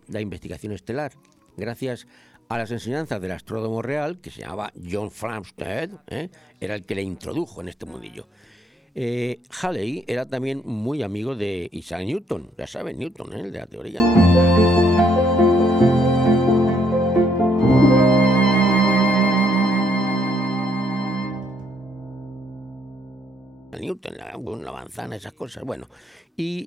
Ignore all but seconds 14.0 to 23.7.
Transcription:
14.00 14.11 D2 medium
14.00 14.16 A#3 medium
14.00 14.17 A#3 soft
14.00 14.15 D4 medium
14.00 14.18 F4 soft
14.00 17.63 F4 medium
14.00 14.18 A#4 soft
14.00 14.17 A5 medium
14.14 15.77 F2 medium
14.14 17.63 A3 soft
14.14 14.23 A3 medium
14.14 17.62 C4 soft
14.14 14.28 F4 medium
14.14 15.00 A5 medium
14.35 14.68 C5 soft
14.35 14.48 C5 medium
14.55 14.64 A3 soft
14.55 14.88 F4 soft
14.55 14.69 A4 medium
14.76 15.43 A3 soft
14.76 14.89 F4 medium
14.97 15.05 A3 medium
14.97 15.10 F5 medium
14.97 17.17 G5 medium
15.16 15.50 C5 soft
15.16 15.30 C5 medium
15.37 15.47 A3 soft
15.37 15.72 F4 soft
15.37 15.51 F4 medium
15.58 15.94 A3 soft
15.58 15.73 C5 medium
15.79 16.15 C3 soft
15.79 15.89 A3 soft
15.79 15.94 F4 medium
16.03 16.38 C5 soft
16.24 16.34 A3 soft
16.24 16.60 F4 soft
16.47 17.21 A3 soft
16.47 16.61 F4 medium
16.68 16.76 A3 soft
16.92 17.30 C5 soft
17.15 17.23 A3 soft
17.15 17.53 F4 soft
17.15 17.30 F4 medium
17.39 17.63 A3 soft
17.39 17.54 F5 medium
17.62 21.18 C2 soft
17.62 21.18 G3 medium
17.62 21.19 G3 soft
17.62 21.18 D#4 medium
17.62 21.18 G4 soft
17.62 21.20 C6 medium
17.69 21.25 C3 soft
17.75 21.31 G3 soft
17.82 21.38 D#4 soft
17.90 21.46 C5 medium
17.97 21.53 D#5 soft

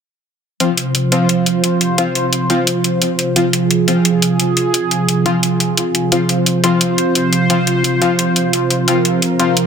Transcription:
0.60 9.66 C3 medium
0.60 9.66 F3 medium
0.60 0.69 F3 medium
0.60 0.69 C4 medium
0.60 0.69 F4 medium
0.60 9.66 F4 medium
0.60 3.35 C5 medium
0.60 closed hi-hat medium
0.77 closed hi-hat medium
0.95 closed hi-hat medium
1.12 1.96 F3 medium
1.12 1.96 C4 medium
1.12 1.96 F4 medium
1.12 closed hi-hat medium
1.29 closed hi-hat loud
1.46 closed hi-hat medium
1.64 closed hi-hat medium
1.81 closed hi-hat medium
1.98 2.07 F3 medium
1.98 2.07 C4 medium
1.98 2.07 F4 loud
1.98 closed hi-hat medium
2.15 closed hi-hat medium
2.33 closed hi-hat medium
2.50 2.59 F3 medium
2.50 2.59 C4 medium
2.50 2.59 F4 loud
2.50 closed hi-hat medium
2.67 closed hi-hat medium
2.84 closed hi-hat medium
3.02 closed hi-hat medium
3.19 closed hi-hat medium
3.36 3.45 F3 medium
3.36 3.45 C4 medium
3.36 3.45 F4 medium
3.36 6.11 G#4 medium
3.36 closed hi-hat medium
3.53 closed hi-hat medium
3.71 closed hi-hat medium
3.88 4.72 F3 medium
3.88 4.72 C4 medium
3.88 4.72 F4 medium
3.88 closed hi-hat medium
4.05 closed hi-hat medium
4.22 closed hi-hat medium
4.40 closed hi-hat medium
4.57 closed hi-hat medium
4.74 closed hi-hat medium
4.91 closed hi-hat medium
5.08 closed hi-hat medium
5.26 5.35 F3 medium
5.26 5.35 C4 medium
5.26 5.35 F4 loud
5.26 closed hi-hat medium
5.43 closed hi-hat medium
5.60 closed hi-hat medium
5.77 closed hi-hat medium
5.95 closed hi-hat medium
6.12 6.21 F3 medium
6.12 6.21 C4 medium
6.12 6.21 F4 medium
6.12 8.87 C5 medium
6.12 closed hi-hat medium
6.29 closed hi-hat medium
6.46 closed hi-hat medium
6.64 7.48 F3 medium
6.64 7.48 C4 medium
6.64 7.48 F4 medium
6.64 closed hi-hat medium
6.81 closed hi-hat medium
6.98 closed hi-hat medium
7.15 closed hi-hat medium
7.33 closed hi-hat medium
7.50 7.59 F3 medium
7.50 7.59 C4 medium
7.50 7.59 F4 loud
7.50 closed hi-hat medium
7.67 closed hi-hat medium
7.84 closed hi-hat medium
8.02 8.11 F3 medium
8.02 8.11 C4 medium
8.02 8.11 F4 loud
8.02 closed hi-hat medium
8.19 closed hi-hat medium
8.36 closed hi-hat medium
8.53 closed hi-hat medium
8.71 closed hi-hat medium
8.88 8.97 F3 medium
8.88 8.97 C4 medium
8.88 8.97 F4 medium
8.88 9.66 A#4 medium
8.88 closed hi-hat medium
9.05 closed hi-hat medium
9.22 closed hi-hat medium
9.39 9.66 F3 medium
9.39 9.66 C4 medium
9.39 9.66 F4 medium
9.39 closed hi-hat medium
9.57 closed hi-hat medium

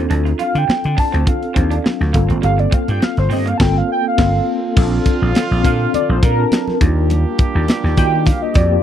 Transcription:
0.00 0.76 C4 medium
0.00 0.77 D4 medium
0.00 0.77 F4 medium
0.00 0.77 A4 medium
0.10 0.32 D2 loud
0.10 0.20 D4 medium
0.10 closed hi-hat medium
0.10 muted conga medium
0.25 muted clean electric guitar stroke soft
0.25 closed hi-hat soft
0.39 0.49 F4 medium
0.39 0.60 F5 loud
0.39 closed hi-hat medium
0.39 muted conga soft
0.55 0.65 D3 medium
0.55 1.01 G5 loud
0.55 closed hi-hat soft
0.68 muted clean electric guitar stroke soft
0.68 muted slap bass stroke soft
0.68 snare loud
0.68 high conga medium
0.84 0.95 D3 medium
0.84 closed hi-hat soft
0.97 1.07 D4 medium
0.97 1.30 A5 loud
0.97 kick medium
0.97 open hi-hat medium
1.12 1.24 D2 medium
1.12 1.21 C4 medium
1.12 closed hi-hat medium
1.26 2.14 C4 medium
1.26 2.14 D4 medium
1.26 2.14 F4 medium
1.26 2.14 A4 medium
1.26 2.15 F5 medium
1.26 muted clean electric guitar stroke soft
1.26 kick loud
1.26 closed hi-hat medium
1.26 muted conga soft
1.26 low conga medium
1.43 closed hi-hat soft
1.54 1.77 D#2 medium
1.54 1.65 C4 medium
1.54 kick loud
1.54 closed hi-hat medium
1.54 muted conga soft
1.70 1.79 D4 medium
1.70 closed hi-hat medium
1.84 muted clean electric guitar stroke soft
1.84 snare loud
1.84 high conga medium
2.01 2.11 D2 loud
2.01 snare soft
2.01 high conga medium
2.13 2.26 G1 medium
2.13 2.21 A3 medium
2.13 2.24 A#3 medium
2.13 3.10 C4 medium
2.13 3.10 F4 medium
2.13 3.10 A4 loud
2.13 kick loud
2.13 closed hi-hat medium
2.21 3.13 A#3 medium
2.29 2.40 G#1 medium
2.29 2.38 C4 medium
2.29 closed hi-hat soft
2.42 2.65 G1 loud
2.42 2.53 G3 medium
2.42 2.61 F5 loud
2.42 closed hi-hat medium
2.42 muted conga medium
2.58 2.75 D5 medium
2.58 muted clean electric guitar stroke soft
2.58 closed hi-hat soft
2.71 2.82 C4 medium
2.71 2.89 F5 loud
2.71 kick loud
2.71 closed hi-hat medium
2.71 muted conga soft
2.88 2.98 G2 loud
2.88 3.05 G5 loud
2.88 closed hi-hat medium
3.01 3.19 F5 loud
3.01 muted clean electric guitar stroke soft
3.01 snare loud
3.01 high conga medium
3.17 3.27 G1 loud
3.17 3.31 C5 medium
3.17 snare soft
3.17 closed hi-hat soft
3.30 3.52 G2 loud
3.30 3.40 C4 loud
3.30 3.50 D#5 loud
3.30 open hi-hat medium
3.30 low conga medium
3.46 3.55 A#3 medium
3.46 3.57 F5 loud
3.46 closed hi-hat medium
3.58 3.80 G1 loud
3.58 3.80 A#3 medium
3.58 3.80 C4 medium
3.58 3.80 F4 medium
3.58 3.81 A4 loud
3.58 3.79 G5 loud
3.58 3.63 A5 medium
3.58 kick loud
3.58 snare loud
3.58 crash medium
3.78 3.90 F5 loud
3.92 4.05 G5 loud
4.08 4.74 F5 loud
4.17 4.38 G1 medium
4.17 4.38 A#3 loud
4.17 4.38 C4 medium
4.17 4.38 F4 loud
4.17 4.39 A4 loud
4.17 kick loud
4.17 snare loud
4.17 crash medium
4.75 4.98 A#1 loud
4.75 6.48 D3 medium
4.75 6.48 F3 medium
4.75 5.48 C4 medium
4.75 6.48 C4 medium
4.75 5.48 D4 medium
4.75 5.48 F4 medium
4.75 6.48 F4 loud
4.75 5.49 A4 loud
4.75 kick loud
4.75 crash loud
4.75 muted conga medium
5.06 kick loud
5.06 closed hi-hat medium
5.06 muted conga soft
5.22 5.32 A#1 loud
5.35 snare loud
5.35 closed hi-hat medium
5.35 high conga medium
5.51 5.61 A#1 loud
5.51 snare soft
5.63 5.86 A#2 loud
5.63 6.23 C4 medium
5.63 6.23 D4 medium
5.63 6.23 F4 medium
5.63 6.23 A4 medium
5.63 5.92 F5 loud
5.63 kick medium
5.63 closed hi-hat medium
5.63 low conga medium
5.94 6.08 D5 loud
5.94 closed hi-hat medium
5.94 muted conga soft
5.94 low conga medium
6.09 6.19 A#1 loud
6.09 6.23 C5 medium
6.23 6.44 A#2 loud
6.23 6.77 A#4 loud
6.23 kick loud
6.23 closed hi-hat medium
6.23 muted conga medium
6.37 6.80 C4 medium
6.37 6.80 D4 medium
6.37 6.80 F4 medium
6.37 6.81 A5 medium
6.52 snare loud
6.52 closed hi-hat medium
6.52 high conga medium
6.68 snare soft
6.68 high conga medium
6.80 7.23 D#2 medium
6.80 8.82 G3 medium
6.80 8.82 A#3 medium
6.80 7.76 A#3 medium
6.80 8.82 D4 medium
6.80 7.76 D4 medium
6.80 7.76 F4 medium
6.80 8.82 G4 loud
6.80 7.76 G4 medium
6.80 kick loud
6.80 closed hi-hat medium
7.10 closed hi-hat medium
7.10 muted conga medium
7.39 kick loud
7.39 closed hi-hat medium
7.39 muted conga soft
7.55 7.65 D#2 loud
7.68 snare loud
7.68 closed hi-hat medium
7.68 high conga medium
7.84 7.94 D#2 loud
7.84 snare soft
7.97 8.30 D#3 loud
7.97 8.56 A#3 medium
7.97 8.56 D4 medium
7.97 8.56 F4 medium
7.97 8.05 F#4 medium
7.97 8.28 G5 loud
7.97 kick medium
7.97 closed hi-hat medium
7.97 low conga medium
8.05 8.60 G4 medium
8.26 8.44 F5 loud
8.26 kick loud
8.26 closed hi-hat medium
8.26 muted conga soft
8.26 low conga medium
8.42 8.58 D#5 loud
8.54 8.77 F2 medium
8.54 8.82 D5 loud
8.54 kick loud
8.54 closed hi-hat medium
8.54 muted conga medium
8.71 8.82 A#3 medium
8.71 8.82 D4 medium
8.71 8.82 F4 medium
8.71 8.82 G4 medium

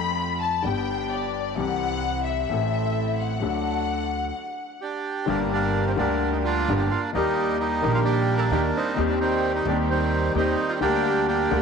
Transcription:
0.00 0.61 F2 medium
0.00 0.61 F3 medium
0.00 0.60 A3 medium
0.00 0.61 C4 medium
0.00 0.61 F4 medium
0.00 0.61 A4 medium
0.00 0.62 A4 medium
0.00 0.38 B5 loud
0.42 0.66 A5 medium
0.63 1.53 G1 medium
0.63 1.53 G2 medium
0.63 1.52 D3 medium
0.63 1.52 G3 medium
0.63 1.53 B3 medium
0.63 1.53 D4 medium
0.63 1.53 G4 medium
0.63 1.54 G4 medium
0.63 1.12 G5 medium
1.12 1.58 D5 medium
1.56 2.45 C2 medium
1.56 2.46 C2 medium
1.56 2.46 C3 medium
1.56 2.45 E3 medium
1.56 2.45 G3 medium
1.56 2.46 C4 medium
1.56 2.46 E4 medium
1.56 2.46 G4 medium
1.56 2.47 G4 medium
1.56 2.23 F#5 loud
2.26 3.19 E5 medium
2.49 3.37 A1 medium
2.49 3.38 A1 medium
2.49 3.38 A2 medium
2.49 3.37 E3 medium
2.49 3.37 A3 medium
2.49 3.38 C4 medium
2.49 3.38 E4 medium
2.49 3.38 A4 medium
2.53 3.39 A4 medium
3.19 4.82 F#5 medium
3.39 4.30 D2 medium
3.39 4.30 D3 medium
3.39 4.29 F#3 medium
3.39 4.30 A3 medium
3.39 4.30 D4 medium
3.39 4.30 F#4 medium
3.39 4.30 A4 medium
3.43 4.31 A4 medium
4.81 5.26 D4 medium
4.81 5.30 G4 medium
5.26 5.94 G1 loud
5.26 5.95 G1 loud
5.26 5.95 G2 medium
5.26 5.94 D3 medium
5.26 5.94 G3 medium
5.26 5.53 G3 medium
5.26 5.95 A#3 medium
5.26 5.53 A#3 medium
5.26 5.95 D4 medium
5.26 5.39 D4 medium
5.26 5.95 G4 medium
5.26 5.95 A#4 medium
5.53 5.97 G3 medium
5.53 5.97 A#3 medium
5.53 5.85 D4 loud
5.87 5.92 C4 medium
5.96 6.64 D2 loud
5.96 6.64 D2 medium
5.96 6.65 D3 medium
5.96 6.64 G3 medium
5.96 6.88 G3 medium
5.96 6.43 A#3 medium
5.96 6.65 A#3 medium
5.96 6.65 D4 medium
5.96 6.31 D4 medium
5.96 6.65 G4 medium
5.96 6.65 A#4 loud
6.01 6.66 G4 medium
6.32 6.38 D#4 medium
6.44 7.10 A#3 medium
6.44 7.11 D4 medium
6.44 6.80 F4 loud
6.68 6.88 G1 loud
6.68 6.89 G1 medium
6.68 6.88 G2 medium
6.68 6.88 D3 medium
6.68 6.88 G3 medium
6.68 6.89 A#3 medium
6.68 6.88 D4 medium
6.68 6.88 G4 medium
6.68 6.89 G4 medium
6.68 6.88 A#4 medium
6.80 6.85 G4 medium
6.91 7.01 F4 medium
7.15 7.80 D#2 loud
7.15 7.80 D#2 medium
7.15 7.80 D#3 loud
7.15 7.58 G3 medium
7.15 7.80 A#3 medium
7.15 7.59 A#3 medium
7.15 7.57 D#4 loud
7.15 7.81 G4 medium
7.15 7.80 D5 medium
7.60 8.48 G3 medium
7.60 8.04 A#3 medium
7.60 7.92 D#4 medium
7.81 8.48 A#1 medium
7.81 8.49 A#1 loud
7.81 8.48 A#2 medium
7.81 8.48 D#3 medium
7.81 8.48 A#3 medium
7.81 8.49 D4 medium
7.81 8.49 G4 medium
7.81 8.50 G4 loud
7.95 8.00 F4 loud
8.05 8.93 A#3 medium
8.05 8.93 D4 medium
8.05 8.35 G4 medium
8.38 8.44 A4 loud
8.38 8.41 A#4 medium
8.51 8.70 D#2 loud
8.51 8.71 D#2 medium
8.51 8.71 D#3 medium
8.51 8.71 A#3 medium
8.51 8.71 D4 medium
8.51 8.71 D#4 medium
8.51 8.71 G4 medium
8.51 8.62 G4 loud
8.51 8.71 G4 medium
8.77 9.19 G3 medium
8.77 9.19 C4 medium
8.77 9.08 D#4 medium
8.95 9.63 D#2 loud
8.95 8.96 D#3 medium
8.95 9.63 D#3 loud
8.95 9.62 G3 medium
8.95 9.63 C4 medium
8.95 9.63 D#4 medium
8.95 9.63 G4 medium
8.99 9.64 G4 medium
9.10 9.15 D4 medium
9.20 9.90 D#3 medium
9.20 9.89 G3 medium
9.20 9.52 C4 loud
9.55 9.67 D#4 medium
9.65 10.31 D#2 loud
9.65 10.32 D#2 medium
9.65 10.32 D#3 medium
9.65 10.32 G3 medium
9.65 10.32 C4 medium
9.65 10.33 C4 medium
9.65 9.78 D4 medium
9.65 10.33 D#4 medium
9.65 10.32 G4 medium
9.65 10.33 G4 loud
9.90 10.79 D#3 medium
9.90 10.37 G3 medium
9.90 10.33 C4 loud
10.35 10.55 D#2 loud
10.35 10.55 D#2 medium
10.35 10.55 D#3 medium
10.35 10.55 G3 medium
10.35 10.80 G3 medium
10.35 10.55 C4 medium
10.35 10.80 C4 medium
10.35 10.55 D#4 medium
10.35 10.72 D#4 loud
10.35 10.55 G4 medium
10.69 10.74 F4 medium
10.81 11.48 D2 medium
10.81 11.48 D3 medium
10.81 11.48 G3 medium
10.81 11.26 A#3 medium
10.81 11.48 A#3 medium
10.81 11.27 D4 medium
10.81 11.48 D4 medium
10.81 11.26 G4 loud
10.81 11.48 G4 medium
10.85 11.49 G4 medium
11.27 11.62 A#3 medium
11.27 11.62 D4 medium
11.27 11.60 G4 loud
11.51 11.62 D2 loud
11.51 11.62 D3 loud
11.51 11.62 G3 medium
11.51 11.62 A#3 medium
11.51 11.62 D4 medium
11.51 11.62 G4 medium

